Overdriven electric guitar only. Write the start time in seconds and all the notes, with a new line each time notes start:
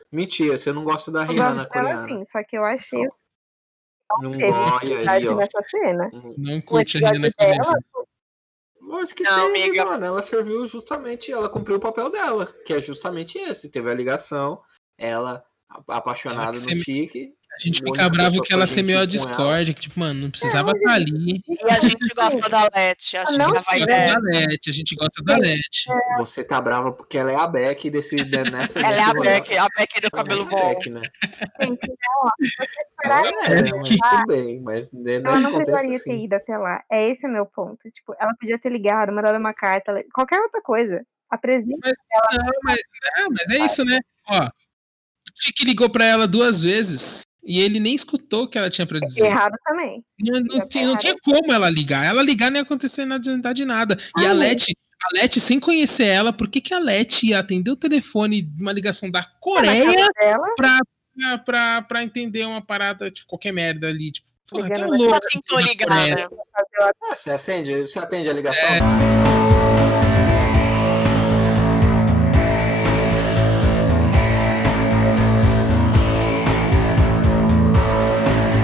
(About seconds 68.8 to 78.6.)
Already playing: A2 A3 C#4 E4 A4
68.99 C#4
69.25 A4
69.53 C#4
69.76 E4
70.02 A3
70.28 E4
70.53 A2 E3 A3
70.57 C#4 E4
72.34 A2 E3 A3 C#4 E4
74.13 A2 E3 A3 C#4 E4
75.93 A2 E3 A3 C#4 E4
77.74 A2 E3 A3 C#4 E4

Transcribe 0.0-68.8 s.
Mentira, você não gosta da Rihanna dela coreana. sim, só que eu achei que Não teve aí, nessa cena. não curte a Rihanna Coreana. Lógico que Não, teve, amiga. mano. Ela serviu justamente, ela cumpriu o papel dela, que é justamente esse. Teve a ligação, ela apaixonada no que Tique. A gente A fica bravo que ela semeou a ela. Discord, que tipo, mano, não precisava estar ali. E a gente gosta da Não, que a vibe Gosta é. da Leti, a gente gosta da Leti. Você tá brava porque ela é a Beck desse, de- nessa. Ela é a. Beck, a Beck do cabelo Ela é a bom. Beck, né? Gente, não, Ela ela, é, mas tudo bem. Mas ela nesse não contexto, precisaria ter assim. ido até lá. É esse o meu ponto. Tipo, ela podia ter ligado, mandado uma carta, ela- qualquer outra coisa. Apresenta Não, mas, é, mas é isso, né? Ó, o Tiki ligou pra ela duas vezes e ele nem escutou o que ela tinha pra dizer. errado também. Não, não tinha, não tá tinha como ela ligar. Ela ligar não ia acontecer nada de nada. E a Leti, a Leti, sem conhecer ela, por que, que a Leti ia atender o telefone de uma ligação da Na Coreia pra, pra, pra, pra entender uma parada, tipo, qualquer merda ali? Tipo, porra, Ligando tá na- louco. Ela tentou ligar, né? Ah, você acende, você atende a ligação É.